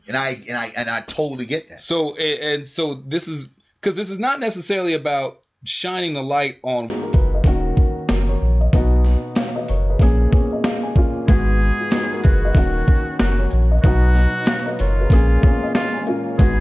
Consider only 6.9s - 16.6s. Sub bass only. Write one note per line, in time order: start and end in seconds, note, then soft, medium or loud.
7.14 7.41 F#1 medium
7.44 7.72 D#1 loud
8.10 8.36 F#1 medium
8.42 8.68 A#1 medium
8.73 9.16 B1 loud
9.69 9.96 F#1 medium
10.00 10.27 A#1 loud
11.29 11.72 G#1 loud
12.25 12.51 F#1 medium
12.55 12.82 D#1 loud
13.21 13.47 F#1 medium
13.53 13.79 A#1 loud
13.84 14.27 B1 loud
14.80 15.07 F#1 medium
15.10 15.38 A#1 loud
16.39 16.60 G#1 loud